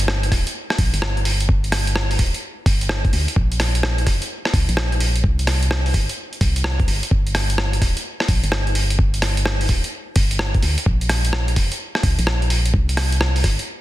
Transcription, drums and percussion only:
0.08 cross-stick
0.23 closed hi-hat
0.32 kick, cross-stick, open hi-hat
0.47 closed hi-hat
0.70 cross-stick
0.78 kick, open hi-hat
0.94 closed hi-hat
1.02 cross-stick
1.17 closed hi-hat
1.25 open hi-hat
1.41 closed hi-hat
1.49 kick
1.64 closed hi-hat
1.72 cross-stick, open hi-hat
1.87 closed hi-hat
1.96 cross-stick
2.11 open hi-hat
2.19 kick, open hi-hat
2.34 closed hi-hat
2.66 kick, open hi-hat
2.81 closed hi-hat
2.89 cross-stick
3.05 kick, closed hi-hat
3.13 open hi-hat
3.28 closed hi-hat
3.36 kick
3.52 closed hi-hat
3.60 cross-stick, open hi-hat
3.75 closed hi-hat
3.83 cross-stick
3.98 closed hi-hat
4.07 kick, cross-stick, open hi-hat
4.22 closed hi-hat
4.45 cross-stick
4.54 kick, open hi-hat
4.69 closed hi-hat
4.77 cross-stick
4.92 closed hi-hat
5.00 open hi-hat
5.16 closed hi-hat
5.24 kick
5.39 closed hi-hat
5.47 cross-stick, open hi-hat
5.63 closed hi-hat
5.71 cross-stick
5.86 open hi-hat
5.94 kick, open hi-hat
6.09 closed hi-hat
6.33 closed hi-hat
6.41 kick, open hi-hat
6.56 closed hi-hat
6.64 cross-stick
6.80 kick, closed hi-hat
6.88 open hi-hat
7.03 closed hi-hat
7.11 kick
7.27 closed hi-hat
7.35 cross-stick, open hi-hat
7.50 closed hi-hat
7.58 cross-stick
7.73 closed hi-hat
7.82 kick, cross-stick, open hi-hat
7.97 closed hi-hat
8.20 cross-stick
8.28 kick, open hi-hat
8.44 closed hi-hat
8.52 cross-stick
8.67 closed hi-hat
8.75 open hi-hat
8.90 closed hi-hat
8.99 kick
9.14 closed hi-hat
9.22 cross-stick, open hi-hat
9.37 closed hi-hat
9.46 cross-stick
9.61 open hi-hat
9.69 kick, open hi-hat
9.84 closed hi-hat
10.16 kick, open hi-hat
10.31 closed hi-hat
10.39 cross-stick
10.54 kick, closed hi-hat
10.62 open hi-hat
10.78 closed hi-hat
10.86 kick
11.01 closed hi-hat
11.09 cross-stick, open hi-hat
11.25 closed hi-hat
11.33 cross-stick
11.48 closed hi-hat
11.56 kick, open hi-hat
11.72 closed hi-hat
11.95 cross-stick
12.03 kick, open hi-hat
12.19 closed hi-hat
12.27 cross-stick
12.42 closed hi-hat
12.50 open hi-hat
12.66 closed hi-hat
12.74 kick
12.89 closed hi-hat
12.97 cross-stick, open hi-hat
13.12 closed hi-hat
13.21 cross-stick
13.36 open hi-hat
13.44 kick, cross-stick, open hi-hat
13.59 closed hi-hat

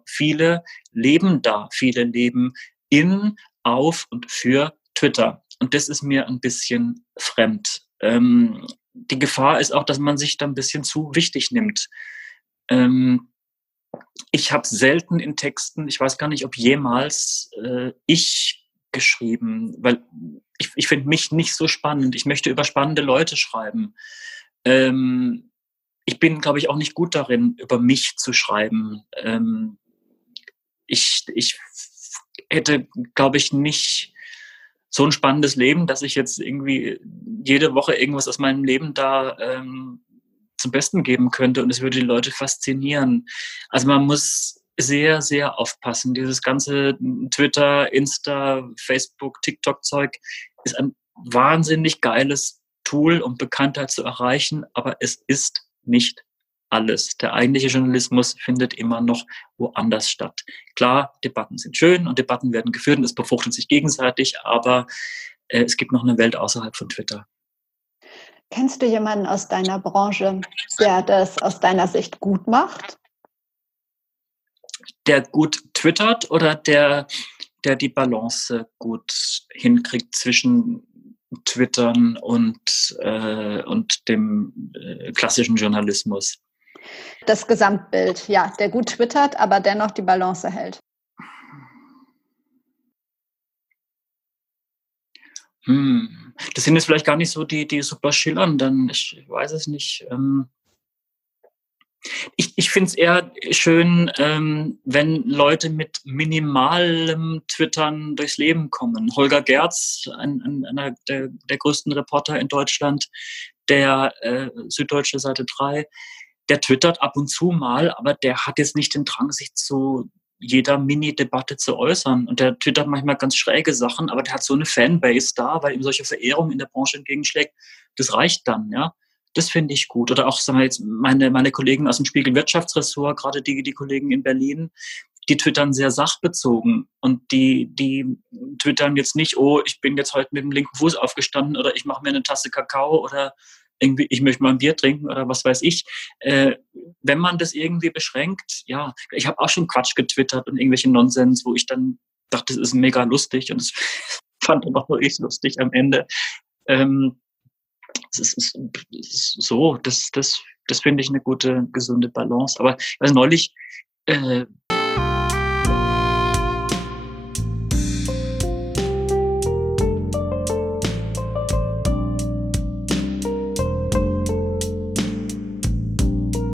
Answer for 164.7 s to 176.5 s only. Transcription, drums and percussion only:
165.30 closed hi-hat
165.65 kick, closed hi-hat
166.34 kick, closed hi-hat
166.69 snare, closed hi-hat
167.35 closed hi-hat
167.71 kick, closed hi-hat, crash
168.05 closed hi-hat
168.40 kick, closed hi-hat
168.75 snare, closed hi-hat
169.09 closed hi-hat
169.42 closed hi-hat
169.78 kick, closed hi-hat
170.13 closed hi-hat
170.47 closed hi-hat
170.82 snare, closed hi-hat
171.15 closed hi-hat
171.49 kick, closed hi-hat
171.85 kick, closed hi-hat
172.19 closed hi-hat
172.54 kick, closed hi-hat
172.88 snare, closed hi-hat
173.22 closed hi-hat
173.56 closed hi-hat
173.92 kick, closed hi-hat
174.26 closed hi-hat
174.61 closed hi-hat
174.96 snare, closed hi-hat
175.30 closed hi-hat
175.63 kick, closed hi-hat
175.99 kick, closed hi-hat
176.33 closed hi-hat

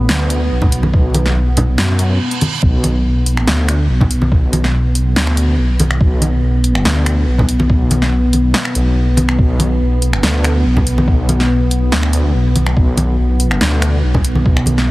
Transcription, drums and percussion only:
0.09 snare
0.30 closed hi-hat
0.62 kick, low conga
0.72 closed hi-hat
0.83 high conga
0.94 kick
1.14 closed hi-hat, high conga
1.26 snare
1.57 closed hi-hat, low conga
1.78 snare
1.99 closed hi-hat
2.31 closed hi-hat
2.41 closed hi-hat, high conga
2.63 kick
2.84 closed hi-hat, high conga
3.26 closed hi-hat
3.37 finger snap
3.47 snare
3.68 finger snap, closed hi-hat
4.01 kick, low conga
4.11 closed hi-hat
4.22 high conga
4.32 kick
4.53 closed hi-hat, high conga
4.64 snare
4.95 closed hi-hat
5.16 snare
5.27 finger snap
5.37 closed hi-hat
5.80 closed hi-hat, high conga
5.91 finger snap
6.01 kick
6.22 closed hi-hat, high conga
6.64 closed hi-hat
6.75 finger snap
6.85 snare
7.06 finger snap, closed hi-hat
7.38 kick, low conga
7.49 closed hi-hat
7.60 high conga
7.70 kick
7.91 closed hi-hat, high conga
8.02 snare
8.33 closed hi-hat, high conga
8.54 snare
8.65 finger snap
8.75 closed hi-hat
9.17 closed hi-hat, high conga
9.29 finger snap
9.39 kick
9.60 closed hi-hat, high conga
10.02 closed hi-hat
10.13 finger snap
10.23 snare
10.44 finger snap, closed hi-hat
10.77 kick, low conga
10.87 closed hi-hat
10.98 high conga
11.08 kick
11.29 closed hi-hat, high conga
11.40 snare
11.71 closed hi-hat
11.92 snare
12.03 finger snap
12.13 closed hi-hat
12.56 closed hi-hat, high conga
12.66 finger snap
12.77 kick
12.97 closed hi-hat, high conga
13.40 closed hi-hat
13.51 finger snap
13.61 snare
13.82 finger snap, closed hi-hat
14.14 kick, low conga
14.24 closed hi-hat
14.35 high conga
14.46 kick
14.57 finger snap
14.66 closed hi-hat, high conga
14.78 snare

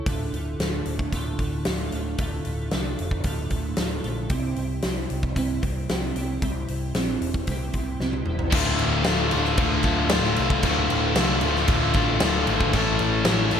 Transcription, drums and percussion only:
0.06 kick, open hi-hat
0.34 open hi-hat
0.60 snare, open hi-hat
0.85 open hi-hat
0.99 kick
1.12 kick, open hi-hat
1.39 kick, open hi-hat
1.65 snare, open hi-hat
1.92 open hi-hat
2.18 kick, open hi-hat
2.45 open hi-hat
2.71 snare, open hi-hat
2.99 open hi-hat
3.11 kick
3.24 kick, open hi-hat
3.50 kick, open hi-hat
3.77 snare, open hi-hat
4.04 open hi-hat
4.29 kick, open hi-hat
4.56 open hi-hat
4.82 snare, open hi-hat
5.10 open hi-hat
5.23 kick
5.36 kick, open hi-hat
5.63 kick, open hi-hat
5.89 snare, open hi-hat
6.16 open hi-hat
6.42 kick, open hi-hat
6.68 open hi-hat
6.95 snare, open hi-hat
7.22 open hi-hat
7.34 kick
7.47 kick, open hi-hat
7.73 kick, open hi-hat
8.00 snare
8.13 high tom
8.26 mid tom
8.39 floor tom
8.52 kick, crash
8.79 crash
9.04 snare, crash
9.31 crash
9.45 snare
9.57 kick, crash
9.83 kick, crash
10.09 snare, crash
10.24 snare
10.36 crash
10.50 kick
10.63 kick, crash
10.90 crash
11.15 snare, crash
11.41 crash
11.56 snare
11.68 kick, crash
11.94 kick, crash
12.20 snare, crash
12.47 crash
12.61 kick
12.73 kick, crash
12.99 crash
13.25 snare, crash
13.51 crash

